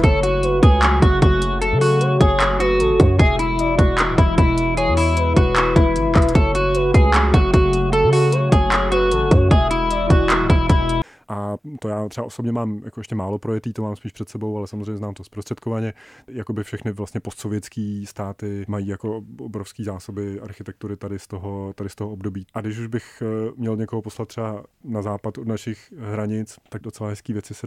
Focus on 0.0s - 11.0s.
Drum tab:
HH |x--x--x--x--x--x--x--x--|x--o--x--x--x--x--x--x--|x--x--x--x--x--x--x--x--|x--o--x--x--x--x--x--xxx|
CP |------------x-----------|------------x-----------|------------x-----------|------------x--------x--|
BD |o--------o-----o--o-----|---------o-----------o--|o--------o-----o--o-----|---------o-----o-----o--|

HH |x--x--x--x--x--x--x--x--|x--o--x--x--x--x--x--x--|x--x--x--x--x--x--x--x--|
CP |------------x-----------|------------x-----------|------------x-----------|
BD |o--------o-----o--o-----|---------o-----------o--|o--------o-----o--o-----|